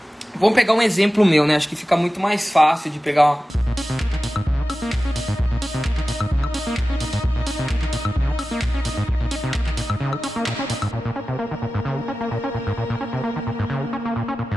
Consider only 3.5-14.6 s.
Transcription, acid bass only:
X:1
M:4/4
L:1/16
Q:"Swing 16ths" 1/4=130
K:Bbm
V:1 name="Acid bass" clef=bass
B,, B,, D C, B, E, B,, A,, D, E, D B, B,, D B,, A,, | B,, B,, D C, B, E, B,, A,, D, E, D B, B,, D B,, A,, | B,, B,, D C, B, E, B,, A,, D, E, D B, B,, D B,, A,, | B,, B,, D C, B, E, B,, A,, D, E, D B, B,, D B,, A,, |
B,, B,, D C, B, E, B,, A,, D, E, D B, B,, D B,, A,, | B,, B,, D C, B, E, B,, A,, D, E, D B, B,, D B,, A,, |]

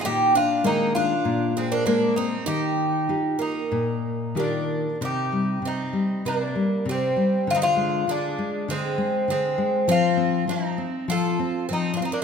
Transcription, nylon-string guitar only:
X:1
M:4/4
L:1/8
Q:1/4=98
K:Eb
V:1 name="Nylon-string guitar" clef=bass
B,,2 [E,A,B,]2 B,,2 [A,B,d]2 | E,2 [EFG]2 B,,2 [E,FG]2 | [K:Cm] C, G, C, G, C, G, C, G, | D, A, D, A, D, A, D, A, |
F, C F, C F, C F, C |]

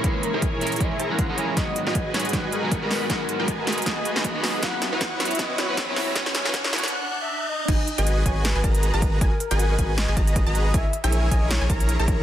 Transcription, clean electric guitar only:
X:1
M:4/4
L:1/16
Q:"Swing 16ths" 1/4=157
K:G#m
V:1 name="Clean electric guitar"
[E,G,A,CG]3 [E,G,A,CG] z2 [E,G,A,CA] z [E,G,A,CG] z2 [E,G,A,CG]2 [E,G,A,CG]3 | [D,F,G,B,F]3 [D,F,G,B,F] z2 [D,F,G,B,G] z [D,F,G,B,F] z2 [D,F,G,B,F]2 [D,F,G,B,F]3 | [D,F,G,B,F]3 [D,F,G,B,F] z2 [D,F,G,B,G] z [D,F,G,B,F] z2 [D,F,G,B,F]2 [D,F,G,B,F]3 | [F,B,CEB]3 [F,B,CEB] z2 [F,B,CEc] z [F,B,CEB] z2 [F,B,CEB]2 [F,B,CEB]3 |
[F,B,CEB]3 [F,B,CEB] z2 [F,B,CEc] z8 z | z16 | z16 | z16 |]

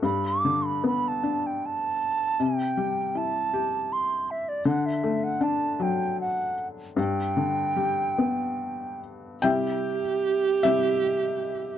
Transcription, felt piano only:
X:1
M:3/4
L:1/8
Q:1/4=76
K:G
V:1 name="Felt piano"
z6 | z6 | z6 | z6 |
[eg]3 [Ge]3 |]
V:2 name="Felt piano" clef=bass
G,, D, B, D3 | C, G, E G3 | D, A, D F,3 | G,, D, G, B,3 |
[C,G,E] z2 [C,G,E] z2 |]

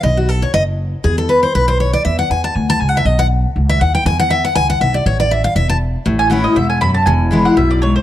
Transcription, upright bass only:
X:1
M:4/4
L:1/8
Q:"Swing" 1/4=239
K:A
V:1 name="Upright bass" clef=bass
B,,,4 F,,,4 | E,,4 B,,,4 | E,,2 E,,2 D,,2 C,,2 | B,,,4 C,,2 ^D,,2 |
E,,4 C,,2 B,,,2 | A,,,4 E,,,4 | A,,,4 E,,,4 | E,,,4 B,,,4 |]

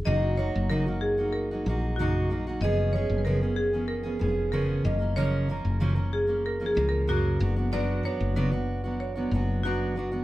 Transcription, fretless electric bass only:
X:1
M:4/4
L:1/16
Q:1/4=94
K:D#m
V:1 name="Fretless electric bass" clef=bass
F,,,3 F,,,6- F,,, A,,,6 | F,,,3 F,,,6- F,,, E,,,4 F,,,2- | F,,,3 F,,,6- F,,, C,,4 F,,,2- | F,,,2 z F,,,6- F,,, F,,,6 |]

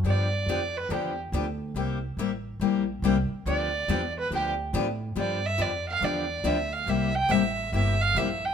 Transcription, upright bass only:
X:1
M:4/4
L:1/8
Q:"Swing" 1/4=141
K:Gmix
V:1 name="Upright bass" clef=bass
G,,2 F,,2 E,,2 D,,2 | C,,2 A,,,2 _B,,,2 C,, z | D,,2 E,,2 D,,2 A,,2 | G,,2 F,,2 E,,2 D,,2 |
C,,2 A,,,2 G,,,2 _B,,,2 |]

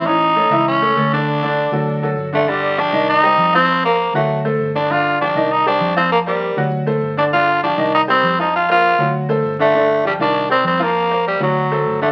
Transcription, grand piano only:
X:1
M:4/4
L:1/8
Q:1/4=198
K:Gm
V:1 name="Grand piano"
[=E,^C^c]2 [A,Ac] [E,=E=e]2 [A,Ac] [A,Ac] [D,Dd]- | [D,Dd] [D,Dd]2 [^F,^FA]2 [F,FA]2 [D,Dd] | [D,Dd]2 [F,FG] [E,Ee]2 [G,Gc]2 [F,Ff]- | [F,Ff] [B,Bc]2 [^F,^F^f]2 [A,Ac]2 [D,Dd] |
[D,Dd]2 [F,FG] [E,Ee]2 [G,Gc]2 [F,Ff]- | [F,Ff] [B,Bc]2 [^F,^F^f]2 [A,Ac]2 [D,Dd] | [D,Dd]2 [F,FG] [E,Ee]2 [G,Gc]2 [F,Ff]- | [F,Ff] [B,Bc]2 [^F,^F^f]2 [A,Ac]2 [D,Dd] |
[D,Dd]2 [F,FG] [E,Fd]2 [G,Gc]2 [F,Ff]- | [F,Ff] [B,Bc]2 [^F,^F^f]2 [A,Ac]2 [D,Dd] |]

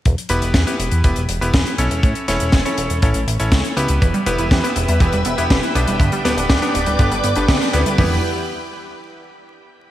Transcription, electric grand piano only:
X:1
M:4/4
L:1/16
Q:1/4=121
K:Edor
V:1 name="Electric grand piano"
z2 [B,EGB]3 [B,EGB]3 [B,EGB] z2 [B,EGB]3 [CEAc]2- | [CEAc]2 [CEAc]3 [CEAc]3 [CEAc] z2 [CEAc]3 [B,EGB]2- | [B,EGB]2 [B,EGB]3 [B,EGB]3 [B,EGB] z2 [B,EGB]3 [B,DGB]2- | [B,DGB]2 [B,DGB]3 [B,DGB]3 [B,DGB] z2 [B,DGB]3 [B,EGB]2 |
[B,EGB]2 z12 z2 |]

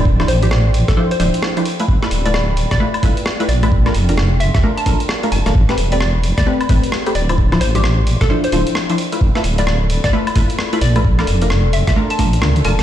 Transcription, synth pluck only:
X:1
M:4/4
L:1/16
Q:"Swing 16ths" 1/4=131
K:Gmix
V:1 name="Synth pluck"
d2 c G2 z2 A A c4 z3 | z3 d d z2 d2 z4 z d2 | z6 e e z a2 z3 a2 | z3 d d z2 d2 z4 z d2- |
d2 c G2 z2 A A c4 z3 | z3 d d z2 d2 z4 z d2 | z6 e e z a2 z3 a2 |]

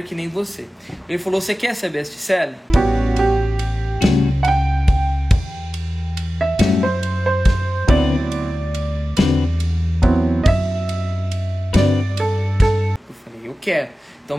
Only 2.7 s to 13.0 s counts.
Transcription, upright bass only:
X:1
M:12/8
L:1/8
Q:3/8=47
K:D
V:1 name="Upright bass" clef=bass
A,,,3 C,,3 E,,3 F,,3 | D,,3 E,,3 F,,3 G,,3 |]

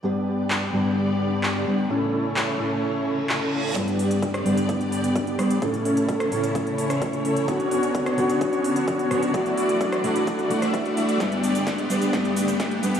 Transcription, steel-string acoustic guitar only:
X:1
M:4/4
L:1/8
Q:1/4=129
K:Glyd
V:1 name="Steel-string acoustic guitar"
[G,,G,B,DB]3 [G,,G,B,DB]4 [G,B,DB] | [A,,E,A,CA]3 [A,,E,A,CA]4- [A,,E,A,CA] | [G,,G,B,DB]3 [G,,G,B,DB]4 [G,B,DB] | [A,,E,A,CA]3 [A,,E,A,CA]4- [A,,E,A,CA] |
[D,B,CF]3 [D,B,Fc]4 [D,B,CF] | [E,A,DF]3 [E,A,DF]2 [E,A,DF]3 | [G,,G,B,DB]3 [G,,G,B,DB] [G,,G,B,DB]3 [G,,G,B,DB] |]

